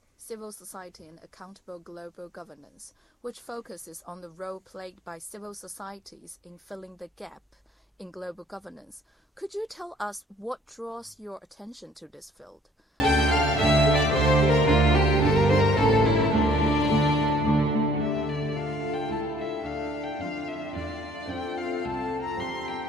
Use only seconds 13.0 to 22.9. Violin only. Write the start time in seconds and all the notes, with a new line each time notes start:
13.04 G5
13.31 F5
13.59 E5
13.95 D5
14.12 C5
14.49 A#4
14.68 F4
14.95 G4
15.22 A4
15.36 A#4
15.50 C5
15.59 A#4
15.77 A4
16.06 E4
16.32 D4
18.01 E5
18.29 D5
18.57 F5
18.93 G5
19.12 A5
19.39 E5
19.66 F5
20.03 G5
20.21 F5
20.48 E5
20.75 D5
21.29 G5
21.58 F5
21.85 A5
22.22 A#5
22.40 C6
22.68 G5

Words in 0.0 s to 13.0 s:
Civil Society and Accountable Global Governance, which focuses on the role played by civil societies in filling the gap in global governance. Could you tell us what draws your attention to this field?